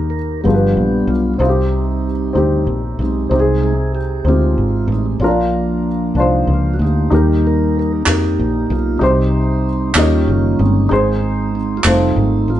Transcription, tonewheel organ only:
0.10 0.41 A#4 medium
0.44 0.87 F3 soft
0.44 1.36 B3 soft
0.44 1.33 D4 soft
0.44 1.10 G4 medium
1.08 1.34 F4 medium
1.34 1.41 D4 soft
1.39 2.36 G3 soft
1.39 2.36 C4 soft
1.39 2.37 D#4 medium
2.37 2.65 G3 soft
2.37 2.65 C4 soft
2.37 2.66 D#4 soft
3.01 3.31 G#3 soft
3.01 3.31 C4 medium
3.01 3.32 D#4 medium
3.32 3.74 G#3 soft
3.32 3.74 C4 soft
3.32 3.74 D#4 soft
3.64 3.93 G#4 medium
3.95 4.27 G4 medium
4.28 5.19 G#3 medium
4.28 5.18 C4 medium
4.28 4.87 F4 medium
4.92 5.06 D#4 medium
5.21 6.77 F3 soft
5.21 6.76 A#3 soft
5.21 6.77 D4 medium
6.22 6.52 D#4 medium
6.54 6.76 F4 medium
6.74 6.80 F#4 soft
6.82 7.12 A#3 soft
6.82 7.12 D#4 soft
6.82 7.47 G4 medium
7.12 8.02 G3 soft
7.12 8.03 A#3 soft
7.12 8.03 D#4 medium
7.47 7.77 A#4 medium
7.79 7.92 A#4 medium
8.08 8.98 A#3 soft
8.08 8.98 D#4 soft
8.08 8.73 G4 medium
8.72 9.00 F4 medium
9.01 9.93 G3 medium
9.01 9.93 C4 medium
9.01 9.93 D#4 medium
9.97 10.87 G3 soft
9.97 10.88 A#3 soft
9.97 10.87 C#4 medium
9.97 10.28 F4 soft
9.97 10.30 G4 medium
10.30 10.61 F4 medium
10.59 10.88 G#3 medium
10.59 10.88 C4 medium
10.59 10.89 D#4 medium
10.89 11.81 G#3 soft
10.89 11.22 C4 soft
10.89 11.81 D#4 medium
11.23 11.52 C4 medium
11.55 11.77 C4 medium
11.77 11.85 F4 medium
11.86 12.28 G3 soft
11.86 12.59 A3 medium
11.86 12.59 C4 medium
11.86 12.52 D#4 medium
12.50 12.59 F4 medium

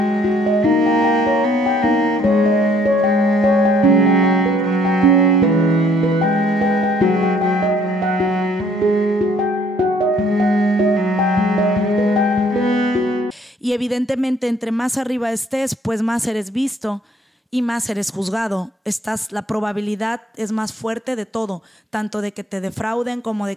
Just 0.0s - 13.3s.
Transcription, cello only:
0.00 0.66 G#3 medium
0.64 1.45 A#3 medium
1.44 1.84 B3 medium
1.83 2.23 A#3 medium
2.23 2.99 G#3 medium
3.04 3.86 G#3 medium
3.84 4.62 F#3 medium
4.63 5.45 F#3 medium
5.43 6.24 E3 medium
6.22 7.03 G#3 medium
7.02 7.41 F#3 medium
7.41 7.78 F#3 medium
7.82 8.62 F#3 medium
8.60 9.39 G#3 medium
10.18 10.98 G#3 medium
10.96 11.77 F#3 medium
11.75 12.54 G#3 medium
12.54 13.12 B3 medium

